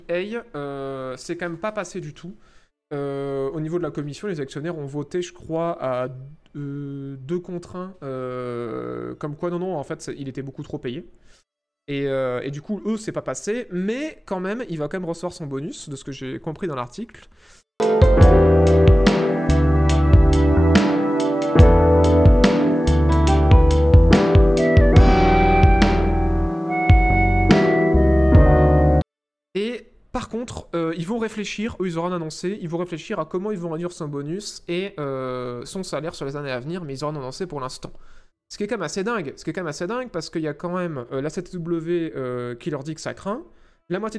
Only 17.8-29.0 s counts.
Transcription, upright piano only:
Already playing: F3 A3 D#4 G4
18.17 E3 B3
18.22 D4 F#4
18.31 G4
21.55 E3 B3
21.60 D4 A4
24.11 E3 B3 D4 G4
24.93 E3 G3
24.98 D4 E4
25.07 F#3
27.49 E3 G3 E4 F#4
28.32 D#3 C4
28.37 D4 D#4
28.46 F#4

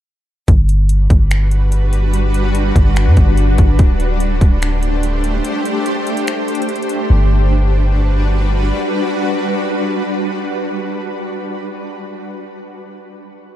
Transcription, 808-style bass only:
0.48 G1
1.10 G1
2.76 G1
3.07 G2
3.17 G1
3.58 G1
3.79 D1
4.41 D1
7.10 G1

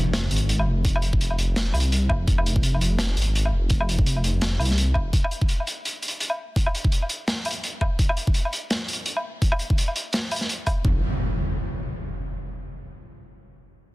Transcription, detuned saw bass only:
Already playing: F1
0.31 G#1
0.67 F1
1.38 F1
1.74 C2
2.10 F1
2.28 F1
2.81 F1
3.17 G#1
3.53 F1
4.24 F1
4.60 C2
4.95 F1
10.85 F1

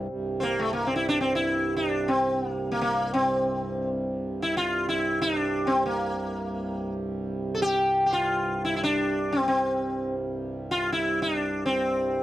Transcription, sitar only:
0.40 A#3 C4
0.59 A3
0.73 A#3
0.87 C4
0.96 E4
1.09 D4
1.21 C4
1.35 E4
1.77 D4
2.08 C4
2.49 A#3
2.72 A#3
2.81 A#3
3.14 C4
4.42 E4
4.57 F4
4.89 E4
5.22 D#4
5.38 D4
5.67 C4
5.86 A#3
7.55 A4
7.62 G4
8.06 G4
8.13 F4
8.65 E4
8.76 E4
8.83 D4
9.32 C4
9.48 C4
10.71 F4
10.92 E4
11.22 D4
11.66 C4

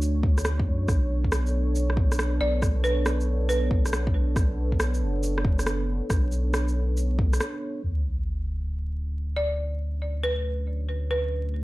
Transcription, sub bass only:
Already playing: D2
0.67 F#2
0.88 B1
2.40 B1
3.71 B1
4.36 B1
5.01 F#1
6.10 B1
7.85 D2

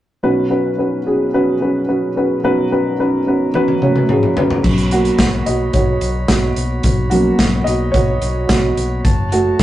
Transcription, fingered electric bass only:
4.64 B1
5.19 B1
5.47 B1
5.73 B1
6.01 B1
6.29 B1
6.56 B1
6.84 B1
7.39 B1
7.66 B1
7.94 B1
8.22 B1
8.49 B1
8.77 B1
9.05 F#1

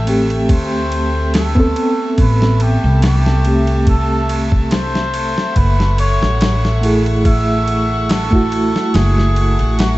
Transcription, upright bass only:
Already playing: A1
0.49 D2
2.19 A1
2.84 C2
5.56 F#1
6.22 A1
8.95 F#1
9.60 A1

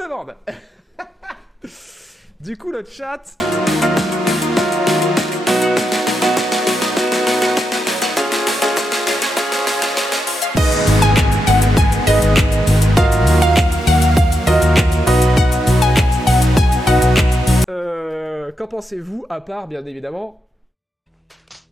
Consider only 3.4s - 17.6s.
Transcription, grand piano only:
Already playing: F#3 D#4 F4
3.82 F#3 D#4 F4
4.57 F#3 D#4 F4
5.47 B3 D#4 F#4
6.22 B3 D#4 F#4
6.97 B3 D#4 F#4
8.17 C#4 F4 G#4
8.62 C#4 F4 G#4
9.37 C#4 F4 G#4
10.57 D#4 G#4 B4 D#5
12.07 D#4 G#4 B4 D#5
12.97 F4 F#4 A#4 D#5
14.47 F4 F#4 A#4 D#5
15.07 D#4 F#4 B4 D#5
16.87 D#4 F#4 B4 D#5

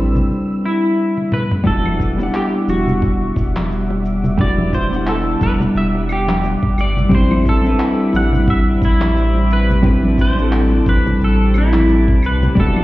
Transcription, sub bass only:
Already playing: A1
1.66 E1
2.68 E1
3.36 E1
5.41 E1
5.75 E1
6.77 G1
7.11 A1
8.14 A1
8.82 A1
10.86 A1
11.21 A1
12.23 C2
12.57 E1

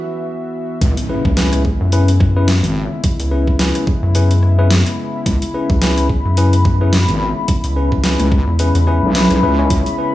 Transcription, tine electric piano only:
1.09 C#4 E4 G#4 B4
1.37 C#4 E4 G#4 B4
1.93 C#4 E4 G#4 B4
2.36 C#4 E4 G#4 B4
3.31 C#4 E4 G#4 B4
3.60 C#4 E4 G#4 B4
4.15 C#4 E4 G#4 B4
4.59 C#4 E4 G#4 B4
5.54 C#4 E4 G#4 B4
5.82 C#4 E4 G#4 B4
6.38 C#4 E4 G#4 B4
6.81 C#4 E4 G#4 B4
7.76 C#4 E4 G#4 B4
8.04 C#4 E4 G#4 B4
8.60 C#4 E4 G#4 B4
8.87 C#4 E4 G#4 B4
9.15 C#4 E4 G#4 B4
9.43 C#4 E4 G#4 B4
9.59 C#4 E4 G#4 C#5
9.98 C#4 E4 G#4 B4

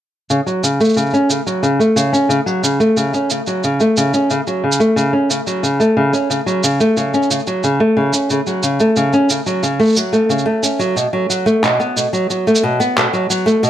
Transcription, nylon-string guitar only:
0.30 C#3
0.46 F#3
0.63 C#3
0.80 A3
0.96 C#3
1.13 C#4
1.30 C#3
1.46 F#3
1.63 C#3
1.79 A3
1.96 C#3
2.13 C#4
2.29 C#3
2.46 F#3
2.63 C#3
2.80 A3
2.97 C#3
3.14 C#4
3.31 C#3
3.47 F#3
3.64 C#3
3.80 A3
3.97 C#3
4.14 C#4
4.30 C#3
4.47 F#3
4.64 C#3
4.80 A3
4.96 C#3
5.13 C#4
5.30 C#3
5.47 F#3
5.63 C#3
5.80 A3
5.97 C#3
6.13 C#4
6.30 C#3
6.46 F#3
6.64 C#3
6.80 A3
6.97 C#3
7.14 C#4
7.30 C#3
7.47 F#3
7.64 C#3
7.80 A3
7.97 C#3
8.13 C#4
8.30 C#3
8.47 F#3
8.63 C#3
8.80 A3
8.97 C#3
9.13 C#4
9.30 C#3
9.46 F#3
9.63 C#3
9.80 A3
9.97 F#3
10.13 A3
10.29 C#3
10.46 A3
10.63 C#4
10.79 F#3
10.96 B2
11.13 F#3
11.30 F#3
11.46 A3
11.63 B2
11.80 B3
11.96 B2
12.13 F#3
12.30 F#3
12.47 A3
12.63 B2
12.80 B3
12.97 B2
13.13 F#3
13.30 F#3
13.46 A3
13.63 B2

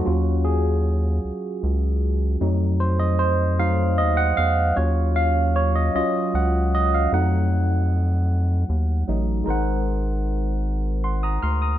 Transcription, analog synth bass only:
0.07 D#2
1.24 C#2
1.63 C#2
2.41 F2
3.98 D#2
4.38 E2
4.77 D#2
5.95 C#2
6.34 C#2
7.12 F2
8.69 D#2
9.08 A1
9.47 G#1
11.43 D2

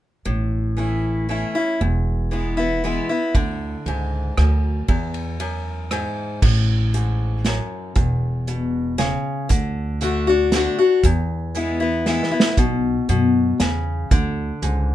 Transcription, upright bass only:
0.26 A1
1.81 E1
3.35 D2
3.86 C#2
4.37 D2
4.89 E2
6.42 A1
7.96 E1
9.51 D2
11.04 E2
12.57 B1
13.09 F#2
13.60 E2
14.11 D2
14.62 C#2

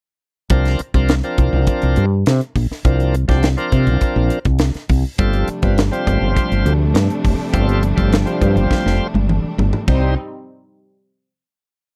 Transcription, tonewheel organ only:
0.50 F3 C4 D4 A#4
0.94 F3 C4 D4 A#4
1.24 F3 C4 D4 A#4
2.85 F3 C4 D4 A#4
3.28 F3 C4 D4 G4
3.57 F3 C4 D4 A#4
5.18 G3 C4 F4 A4
5.62 G3 C4 F4 B4
5.92 G3 C4 F4 C5
7.53 G3 C4 F4 A4
7.96 G3 C4 F4 A4
8.26 G3 C4 F4 C5
9.88 G3 C4 D#4 C5

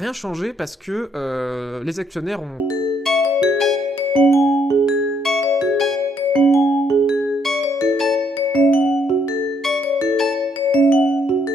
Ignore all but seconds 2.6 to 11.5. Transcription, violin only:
3.06 C#6
3.60 G#5
5.25 C#6
5.80 G#5
7.45 C#6
8.00 A5
9.64 C#6
10.19 A5

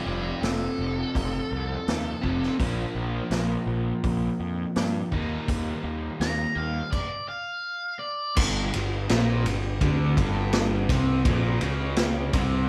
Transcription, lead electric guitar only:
0.05 D4 G4
0.43 A4
6.21 A#5
6.55 F5
6.91 D5
7.28 F5
7.99 D5

